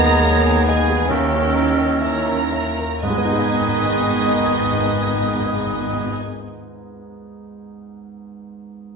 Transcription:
Already playing: D#2 D#3 G#3 B3 D#4 G#4 A#4 D#5 A#5 D#6
0.06 B4
0.24 C#5 D#5
0.46 G#5
0.65 G#4 B4 D#5 G#5
0.90 G#4
1.08 D#2 D#3 E3 C#4 E4 G4 A#4 G5 E6
1.34 C#4
1.53 A#4 D#5
1.77 C#5
1.99 C#4 E4 A#4 C#5 E5
2.03 A#5
2.27 A#5
2.52 E5
2.79 A#4
3.02 G#1 G#2 D#3 B3 D#4 B4 D#5 G#5 D#6
3.08 G#2 G#3
3.15 G#2 B3
3.21 G#2 D#4
3.28 G#2 G#4
3.35 G#2
3.39 G#2 D#5
3.47 G#2
3.54 G#2
3.61 G#2
3.67 G#2
3.74 G#2
3.81 G#2
3.87 G#2
3.94 G#2
4.00 G#2
4.07 G#2
4.13 G#2
4.20 G#2
4.27 G#2
4.34 G#2
4.40 G#2
4.46 G#2
4.53 G#2
4.60 G#2
4.66 G#2
4.72 G#2
4.79 G#2
4.86 G#2
4.92 G#2
4.99 G#2
5.06 G#2
5.13 G#2
5.20 G#2
5.26 G#2
5.33 G#2
5.40 G#2
5.46 G#2
5.53 G#2
5.60 G#2
5.66 G#2
5.73 G#2
5.80 G#2
5.87 G#2
5.93 G#2
6.00 G#2
6.06 G#2

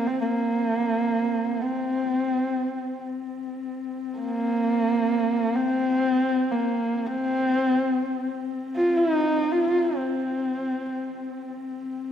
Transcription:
Already playing: C4
0.08 C4
0.22 A#3
1.61 C4
2.35 C4
4.19 A#3
5.56 C4
6.52 A#3
6.65 C4
7.07 C4
8.77 F4
8.97 D#4
9.52 F4
9.96 C4
10.94 C4

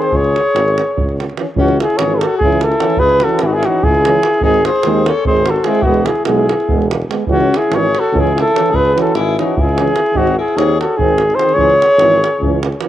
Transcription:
Already playing: C4 G#4
0.00 C5, davul high
0.12 C#2 G#4, davul low
0.16 C#5
0.24 davul high
0.36 davul high
0.54 G#1, davul high
0.68 davul high
0.78 davul high
0.97 C#2, davul low
1.09 davul high
1.20 davul high
1.29 davul high
1.37 E3 C#4, davul high
1.56 C#2 E3 C#4 F#4, davul low
1.68 davul high
1.80 E4 G#4, davul high
1.90 davul high
1.97 G#1 E3 C#4 G#4 C#5, davul high
2.15 G#4 A4 B4
2.21 F#4, davul high
2.38 G#4, davul low
2.42 C#2 E3 C#4 E4
2.52 davul high
2.61 A4, davul high
2.66 E4
2.72 davul high
2.80 E3 C#4, davul high
2.90 davul high
2.97 C#2 G#4 B4, davul low
3.09 davul high
3.20 E3 C#4 F#4 A4, davul high
3.29 davul high
3.39 G#1 E4 G#4, davul high
3.46 D#4 F#4
3.53 E4 G#4
3.63 E3 C#4 F#4, davul high
3.68 D#4
3.83 C#2 E4 G#4, davul low
3.95 davul high
4.05 E3 C#4, davul high
4.23 davul high
4.34 davul high
4.41 G#1 G#3 C4 D#4 G#4, davul low
4.54 davul high
4.65 G#4 C5, davul high
4.76 davul high
4.83 D#2 G#3 C4, davul high
5.06 A4 C#5, davul high
5.25 G#1 G#3 C4 G#4 C5, davul low
5.37 davul high
5.46 F#4, davul high
5.50 A4
5.56 davul high
5.64 G#3 C4 E4 G#4, davul high
5.75 davul high
5.82 E1 B3 F#4, davul low
5.86 G#3 B3
5.94 davul high
6.06 E4 G#4, davul high
6.15 davul high
6.25 B1 G#3 B3 G#4, davul high
6.30 E4
6.49 davul high
6.60 davul high
6.69 E1 G#3 B3, davul low
6.82 davul high
6.91 davul high
7.02 davul high
7.10 G#3 B3, davul high
7.27 C#2 E3 C#4, davul low
7.31 F#4
7.40 davul high
7.54 E4 G#4, davul high
7.62 davul high
7.70 G#1 E3 C#4, davul high
7.75 G#4 C#5
7.95 davul high
8.00 F#4 A4
8.13 C#2 E3 C#4, davul low
8.17 E4 G#4
8.27 davul high
8.35 E4, davul high
8.41 A4
8.48 davul high
8.53 E3 C#4, davul high
8.66 davul high
8.71 C#2 G#4, davul low
8.75 B4
8.85 davul high
8.95 E3 C#4 F#4, davul high
9.01 A4
9.07 davul high
9.14 G#1 E4 G#4, davul high
9.38 E3 C#4 D#4, davul high
9.43 F#4
9.57 C#2 E4 G#4, davul low
9.69 davul high
9.78 E3 C#4, davul high
9.88 davul high
9.96 davul high
10.06 davul high
10.13 G#1 D#3 C4 D#4, davul low
10.17 F#4
10.27 davul high
10.38 E4 G#4
10.48 davul high
10.56 D#2 D#3 C4 G#4 C#5, davul high
10.80 F#4 A4, davul high
10.97 G#1 D#3 C4 D#4 G#4, davul low
11.08 davul high
11.18 davul high
11.30 davul high
11.35 D#3 C4 G#4 C5
11.39 davul high
11.49 davul high
11.54 C#2 E3 C#4 C#5, davul low
11.58 G#4
11.70 davul high
11.82 davul high
11.91 davul high
11.97 G#1 E3 C#4, davul high
12.12 davul high
12.24 davul high
12.40 C#2 E3 C#4, davul low
12.63 davul high
12.72 davul high
12.81 E3 C#4, davul high

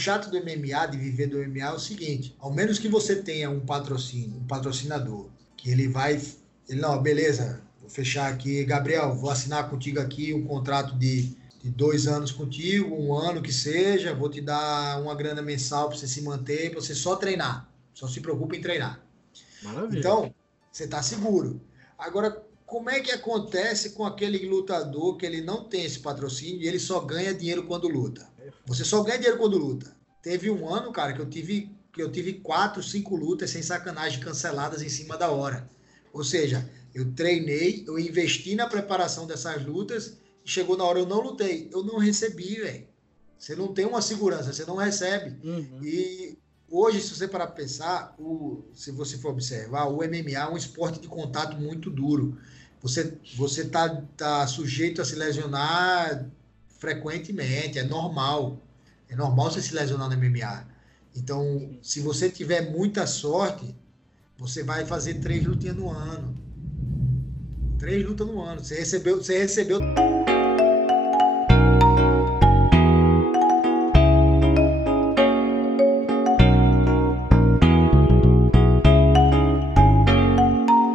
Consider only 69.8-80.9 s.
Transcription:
Already playing: C#2 D#5
69.96 G#1 C#4 D#4 E4 G#4 F#5
70.27 F#1 A#3 C#4 F#4 G#4
70.59 E5
70.89 F#5
71.13 G#5
71.20 F#5
71.49 B1 C#4 D#4 F#4 A#4
71.81 A#5
71.97 C#4 D#4 F#4 A#4
72.41 F#1 C#4 D#4 F#4 A#4 G#5
72.72 E2 B3 E4 F#4 G#4
73.34 F#5
73.42 G#5
73.50 F#5
73.64 B3 E4 F#4 G#4
73.94 C#2 C#4 E4 G#4 E5
74.42 C#4 D#4 E4 G#4
74.57 D#5
74.86 G#1 C#4 D#4 E4 G#4
75.17 F#1 A#3 C#4 F#4 G#4 C#5
75.79 C#5
76.09 A#3 C#4 F#4 G#4
76.26 F#5
76.39 B1 C#4 D#4 F#4 A#4
76.87 C#4 D#4 F#4 A#4
77.31 A#1 C#4 D#4 F#4 A#4
77.62 E2 B3 E4 F#4 G#4
77.93 C#2
78.09 B1
78.23 B1
78.54 B1 B3 E4 F#4 G#4
78.84 C#2 C#4 E4 G#4 E5
79.15 F#5
79.32 C#4 D#4 E4 G#4
79.76 G#1 C#4 D#4 E4 G#4 G#5
80.07 F#1 A#3 C#4 F#4 G#4
80.38 F#5
80.68 A#5

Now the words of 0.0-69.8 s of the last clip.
chato do MMA, de viver do MMA, é o seguinte: ao menos que você tenha um patrocínio, um patrocinador, que ele vai. Ele, não, beleza, fechar aqui, Gabriel, vou assinar contigo aqui um contrato de de dois anos contigo, um ano que seja, vou te dar uma grana mensal para você se manter, para você só treinar. Só se preocupe em treinar. Maravilha. Então, você está seguro. Agora, como é que acontece com aquele lutador que ele não tem esse patrocínio e ele só ganha dinheiro quando luta? Você só ganha dinheiro quando luta. Teve um ano, cara, que eu tive que eu tive quatro, cinco lutas sem sacanagem canceladas em cima da hora. Ou seja, eu treinei, eu investi na preparação dessas lutas chegou na hora, eu não lutei, eu não recebi, velho. Você não tem uma segurança, você não recebe. Uhum. E hoje, se você parar para pensar, o, se você for observar, o MMA é um esporte de contato muito duro. Você você tá, tá sujeito a se lesionar frequentemente, é normal. É normal você se lesionar no MMA. Então, se você tiver muita sorte, você vai fazer três lutinhas no ano. Três lutas no ano. Você recebeu, você recebeu